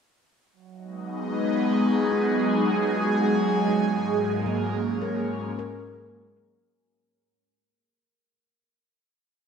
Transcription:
0.53 6.76 F#3 medium
0.74 4.90 D#4 medium
0.82 6.78 G#3 medium
0.82 3.65 B3 medium
1.11 6.78 G#4 medium
2.12 3.83 F4 soft
3.63 6.76 G#2 medium
3.69 5.66 D#4 soft
3.98 6.75 A#3 medium
4.46 6.44 F#3 medium
4.60 6.75 C#4 medium
5.02 5.57 A#4 soft
5.59 7.30 A#4 medium

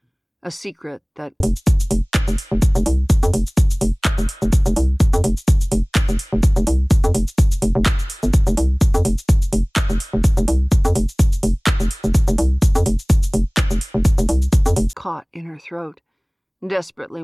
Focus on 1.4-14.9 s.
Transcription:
1.43 1.53 F1 medium
1.43 open hi-hat medium
1.56 cabasa soft
1.67 kick loud
1.67 cabasa medium
1.80 cabasa soft
1.91 2.01 F1 medium
1.91 open hi-hat medium
2.14 kick loud
2.14 clap loud
2.14 cabasa medium
2.28 2.36 F1 medium
2.28 cabasa soft
2.38 open hi-hat medium
2.51 2.60 F1 medium
2.62 kick loud
2.62 cabasa medium
2.75 2.83 F1 loud
2.75 cabasa soft
2.86 3.05 C2 medium
2.86 open hi-hat loud
3.10 kick loud
3.10 cabasa medium
3.23 3.31 F2 loud
3.23 cabasa soft
3.34 3.44 F1 medium
3.34 open hi-hat loud
3.47 cabasa soft
3.57 kick loud
3.57 cabasa medium
3.71 cabasa soft
3.81 3.91 F1 medium
3.81 open hi-hat medium
4.05 kick loud
4.05 clap loud
4.05 cabasa medium
4.18 4.26 F1 medium
4.18 cabasa soft
4.29 open hi-hat medium
4.42 4.50 F1 medium
4.42 cabasa soft
4.53 kick loud
4.53 cabasa medium
4.66 4.74 F1 loud
4.66 cabasa soft
4.76 4.95 C2 medium
4.76 open hi-hat loud
5.00 kick loud
5.00 cabasa medium
5.13 5.22 F2 loud
5.13 cabasa soft
5.24 5.34 F1 medium
5.24 open hi-hat loud
5.37 cabasa soft
5.48 kick loud
5.48 cabasa medium
5.61 cabasa soft
5.72 5.82 F1 medium
5.72 open hi-hat medium
5.95 kick loud
5.95 clap loud
5.95 cabasa medium
6.09 6.17 F1 medium
6.09 cabasa soft
6.19 open hi-hat loud
6.32 6.41 F1 medium
6.43 kick loud
6.43 cabasa medium
6.56 6.64 F1 loud
6.56 cabasa soft
6.67 6.86 C2 medium
6.67 open hi-hat loud
6.91 kick loud
6.91 cabasa medium
7.04 7.12 F2 loud
7.04 cabasa soft
7.15 7.25 F1 medium
7.15 open hi-hat loud
7.28 cabasa soft
7.38 kick loud
7.38 cabasa medium
7.52 cabasa soft
7.62 7.72 F1 medium
7.62 open hi-hat medium
7.75 7.83 F1 loud
7.86 kick loud
7.86 clap loud
7.86 cabasa medium
7.99 cabasa soft
8.10 open hi-hat loud
8.23 8.31 G1 medium
8.23 cabasa soft
8.34 kick loud
8.34 cabasa medium
8.47 8.55 F1 loud
8.47 cabasa soft
8.57 8.76 C2 medium
8.57 open hi-hat loud
8.81 kick loud
8.81 cabasa medium
8.94 9.03 F2 loud
8.94 cabasa soft
9.05 9.15 F1 medium
9.05 open hi-hat medium
9.18 cabasa soft
9.29 kick loud
9.29 cabasa medium
9.42 cabasa soft
9.53 9.63 F1 medium
9.53 open hi-hat medium
9.76 kick loud
9.76 clap loud
9.76 cabasa medium
9.90 9.98 F1 medium
9.90 cabasa soft
10.00 open hi-hat medium
10.13 10.22 F1 medium
10.24 kick loud
10.24 cabasa medium
10.37 10.45 F1 loud
10.37 cabasa soft
10.48 10.67 C2 medium
10.48 open hi-hat medium
10.72 kick loud
10.72 cabasa medium
10.85 10.93 F2 loud
10.85 cabasa soft
10.95 11.06 F1 medium
10.95 open hi-hat medium
11.09 cabasa soft
11.19 kick loud
11.19 cabasa medium
11.32 cabasa soft
11.43 11.53 F1 medium
11.43 open hi-hat medium
11.67 kick loud
11.67 clap loud
11.67 cabasa medium
11.80 11.88 F1 medium
11.80 cabasa soft
11.91 open hi-hat medium
12.04 12.12 F1 medium
12.04 cabasa soft
12.14 kick loud
12.14 cabasa medium
12.28 12.36 F1 loud
12.28 cabasa soft
12.38 12.57 C2 medium
12.38 open hi-hat medium
12.62 kick loud
12.62 cabasa medium
12.75 12.83 F2 loud
12.75 cabasa soft
12.86 12.96 F1 medium
12.86 open hi-hat medium
12.99 cabasa soft
13.10 kick loud
13.10 cabasa medium
13.23 cabasa soft
13.34 13.44 F1 medium
13.34 open hi-hat medium
13.57 kick loud
13.57 clap loud
13.57 cabasa medium
13.71 13.79 F1 medium
13.71 cabasa soft
13.81 open hi-hat medium
13.94 14.03 F1 medium
14.05 kick loud
14.05 cabasa medium
14.18 14.26 F1 loud
14.18 cabasa soft
14.29 14.48 C2 medium
14.29 open hi-hat medium
14.42 cabasa soft
14.53 kick loud
14.53 cabasa medium
14.66 14.74 F2 loud
14.66 cabasa soft
14.76 14.87 F1 medium
14.76 open hi-hat medium
14.90 cabasa soft

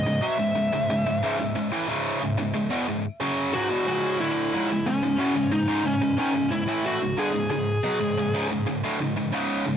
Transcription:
0.00 0.22 D#5 medium
0.06 0.22 C#2 medium
0.06 0.22 G#2 medium
0.22 0.38 B2 loud
0.22 0.38 F#3 loud
0.22 3.83 E5 medium
0.39 0.54 C#2 medium
0.39 0.54 G#2 medium
0.55 0.71 C#2 medium
0.55 0.72 G#2 medium
0.72 0.88 C#2 medium
0.72 0.89 G#2 medium
0.90 1.05 C#2 medium
0.90 1.05 G#2 medium
1.06 1.21 C#2 medium
1.06 1.22 G#2 medium
1.22 1.38 C#2 medium
1.22 1.38 G#2 loud
1.39 1.54 C#2 medium
1.39 1.54 G#2 medium
1.55 1.71 C#2 medium
1.55 1.72 G#2 medium
1.72 1.87 A2 medium
1.72 1.88 E3 loud
1.88 2.20 C#2 medium
1.88 2.21 G#2 loud
1.88 2.21 C#3 loud
2.22 2.36 C#2 medium
2.22 2.37 G#2 medium
2.38 2.53 C#2 medium
2.38 2.54 G#2 medium
2.54 2.70 C#2 medium
2.54 2.70 G#2 medium
2.70 2.86 E2 medium
2.70 2.87 B2 loud
2.88 3.04 C#2 medium
2.88 3.05 G#2 medium
3.20 3.53 F#2 medium
3.20 3.53 C#3 medium
3.20 3.53 F#3 loud
3.53 3.70 C#2 medium
3.53 3.70 G#2 medium
3.53 4.20 F#4 medium
3.70 3.86 E2 medium
3.70 3.86 B2 medium
3.87 4.19 C#2 medium
3.87 4.20 G#2 medium
3.87 4.20 C#3 loud
4.20 4.52 D2 medium
4.20 4.52 A2 medium
4.20 4.53 D3 medium
4.20 4.88 E4 medium
4.53 4.69 C#2 medium
4.53 4.69 G#2 loud
4.71 4.85 C#2 medium
4.71 4.85 G#2 medium
4.86 5.01 C#2 medium
4.86 5.01 G#2 medium
4.86 5.54 C#4 medium
5.02 5.18 C#2 medium
5.02 5.19 G#2 medium
5.18 5.34 E2 medium
5.18 5.35 B2 medium
5.35 5.50 C#2 medium
5.35 5.51 G#2 medium
5.52 5.66 C#2 medium
5.52 5.67 G#2 medium
5.52 5.86 D#4 medium
5.68 5.83 C#2 medium
5.68 5.83 G#2 loud
5.84 6.00 C#2 medium
5.84 6.00 G#2 medium
5.84 6.18 C#4 loud
6.01 6.17 C#2 medium
6.01 6.16 G#2 medium
6.18 6.34 G#2 medium
6.18 6.34 D#3 loud
6.18 6.50 C#4 medium
6.34 6.50 C#2 medium
6.34 6.51 G#2 medium
6.51 6.67 C#2 medium
6.51 6.68 G#2 medium
6.51 6.85 E4 loud
6.67 7.00 A2 loud
6.67 7.00 E3 loud
6.67 7.00 A3 loud
6.86 7.19 F#4 medium
7.01 7.17 C#2 medium
7.01 7.17 G#2 medium
7.17 7.33 G2 medium
7.17 7.33 D3 loud
7.17 7.49 G#4 loud
7.34 7.49 C#2 medium
7.34 7.49 G#2 medium
7.50 7.77 C#2 medium
7.50 7.77 G#2 medium
7.50 8.46 G#4 loud
7.83 7.99 B2 loud
7.83 8.00 F#3 medium
8.00 8.16 C#2 medium
8.00 8.17 G#2 medium
8.17 8.33 C#2 medium
8.17 8.33 G#2 medium
8.34 8.49 C#2 medium
8.34 8.49 G#2 medium
8.51 8.65 C#2 medium
8.51 8.66 G#2 medium
8.66 8.83 C#2 medium
8.66 8.83 G#2 medium
8.84 8.99 D2 medium
8.84 8.99 A2 loud
9.00 9.15 C#2 medium
9.00 9.16 G#2 medium
9.17 9.31 C#2 medium
9.17 9.32 G#2 medium
9.32 9.64 C#2 loud
9.32 9.64 G#2 loud
9.32 9.65 C#3 loud
9.66 9.77 C#2 medium
9.66 9.77 G#2 medium

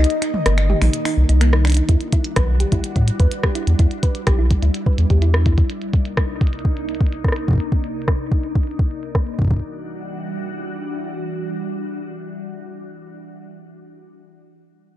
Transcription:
0.00 1.85 D#3 medium
0.00 1.85 A#3 medium
0.00 1.85 D#4 medium
0.00 1.37 D#5 loud
0.04 closed hi-hat medium
0.10 closed hi-hat soft
0.22 0.28 D#4 medium
0.22 finger snap medium
0.22 closed hi-hat medium
0.34 mid tom medium
0.46 0.74 G1 medium
0.46 0.57 A#4 medium
0.46 cross-stick loud
0.46 closed hi-hat medium
0.58 finger snap medium
0.58 closed hi-hat soft
0.70 0.81 G4 medium
0.70 mid tom medium
0.82 0.89 A#1 loud
0.82 0.93 D#4 medium
0.82 finger snap medium
0.82 mid tom medium
0.82 open hi-hat medium
0.93 closed hi-hat medium
1.05 1.12 D#4 medium
1.05 finger snap medium
1.05 open hi-hat medium
1.17 1.25 C2 medium
1.29 1.81 C2 loud
1.29 1.40 D#4 medium
1.29 closed hi-hat medium
1.41 1.52 A#3 loud
1.41 finger snap medium
1.41 closed hi-hat medium
1.53 1.64 D#4 medium
1.53 cross-stick loud
1.65 1.76 D4 medium
1.65 finger snap medium
1.65 closed hi-hat soft
1.67 closed hi-hat soft
1.70 closed hi-hat medium
1.72 closed hi-hat medium
1.74 closed hi-hat medium
1.77 1.83 D#4 medium
1.77 closed hi-hat medium
1.89 1.96 E2 loud
1.89 5.66 G3 medium
1.89 9.47 D4 medium
1.89 2.00 E4 medium
1.89 3.77 F#4 medium
1.89 kick loud
1.89 closed hi-hat medium
2.01 closed hi-hat soft
2.12 2.19 E4 medium
2.12 kick loud
2.12 closed hi-hat medium
2.24 closed hi-hat medium
2.36 2.65 B1 medium
2.36 2.48 B4 medium
2.36 kick loud
2.36 cross-stick loud
2.36 closed hi-hat medium
2.60 2.71 G4 medium
2.60 closed hi-hat medium
2.72 2.79 D2 medium
2.72 2.83 E4 medium
2.72 kick loud
2.72 closed hi-hat medium
2.84 closed hi-hat medium
2.96 3.11 A2 medium
2.96 3.02 E4 medium
2.96 kick loud
2.96 closed hi-hat soft
3.08 closed hi-hat medium
3.20 3.27 E2 loud
3.20 3.31 B4 medium
3.20 kick loud
3.20 closed hi-hat medium
3.32 closed hi-hat medium
3.43 3.55 G4 medium
3.43 kick loud
3.43 cross-stick loud
3.55 3.67 E4 medium
3.55 closed hi-hat medium
3.67 3.75 E2 medium
3.67 closed hi-hat medium
3.79 3.87 E2 loud
3.79 3.86 E4 medium
3.79 5.68 E4 medium
3.79 kick loud
3.79 closed hi-hat medium
3.91 closed hi-hat soft
4.03 4.14 B4 medium
4.03 kick loud
4.03 closed hi-hat medium
4.15 closed hi-hat medium
4.27 4.55 B1 medium
4.27 4.38 G4 medium
4.27 kick loud
4.27 cross-stick loud
4.27 closed hi-hat medium
4.39 4.50 E4 medium
4.51 kick loud
4.51 closed hi-hat medium
4.62 4.70 D2 loud
4.62 4.69 E4 medium
4.62 closed hi-hat medium
4.74 closed hi-hat medium
4.86 4.98 B4 medium
4.86 kick loud
4.98 5.06 E2 medium
4.98 closed hi-hat medium
5.10 5.62 E2 medium
5.10 5.21 G4 medium
5.10 kick loud
5.10 closed hi-hat medium
5.22 5.33 E4 medium
5.22 closed hi-hat medium
5.34 cross-stick loud
5.46 5.52 E4 medium
5.46 kick loud
5.46 closed hi-hat medium
5.58 kick loud
5.58 closed hi-hat medium
5.70 9.47 C2 medium
5.70 9.47 A#3 medium
5.70 9.47 D#4 medium
5.70 closed hi-hat medium
5.82 closed hi-hat soft
5.93 kick loud
5.93 closed hi-hat medium
6.05 closed hi-hat medium
6.17 kick loud
6.17 cross-stick loud
6.17 closed hi-hat medium
6.41 kick loud
6.41 closed hi-hat medium
6.47 closed hi-hat medium
6.53 closed hi-hat soft
6.59 closed hi-hat soft
6.65 kick loud
6.77 closed hi-hat soft
6.89 closed hi-hat medium
6.95 closed hi-hat medium
7.01 kick loud
7.01 closed hi-hat soft
7.07 closed hi-hat soft
7.12 closed hi-hat medium
7.24 kick loud
7.24 cross-stick medium
7.28 cross-stick medium
7.32 cross-stick medium
7.32 closed hi-hat medium
7.48 kick loud
7.48 closed hi-hat soft
7.51 kick medium
7.53 kick medium
7.55 kick medium
7.58 kick soft
7.58 closed hi-hat medium
7.72 kick loud
7.72 closed hi-hat soft
7.84 closed hi-hat medium
8.02 closed hi-hat soft
8.08 kick loud
8.08 cross-stick loud
8.08 closed hi-hat medium
8.32 kick loud
8.43 closed hi-hat soft
8.55 kick loud
8.55 closed hi-hat soft
8.63 closed hi-hat soft
8.67 closed hi-hat soft
8.71 closed hi-hat medium
8.79 kick loud
8.91 closed hi-hat soft
9.03 closed hi-hat medium
9.15 kick loud
9.15 cross-stick loud
9.27 closed hi-hat medium
9.39 kick medium
9.39 closed hi-hat soft
9.42 kick medium
9.45 kick medium
9.48 13.14 E3 medium
9.48 13.14 G3 medium
9.48 13.14 D4 medium
9.48 13.14 F#4 medium
9.48 kick soft
9.51 kick loud
9.54 kick soft
9.57 kick soft
9.60 kick soft

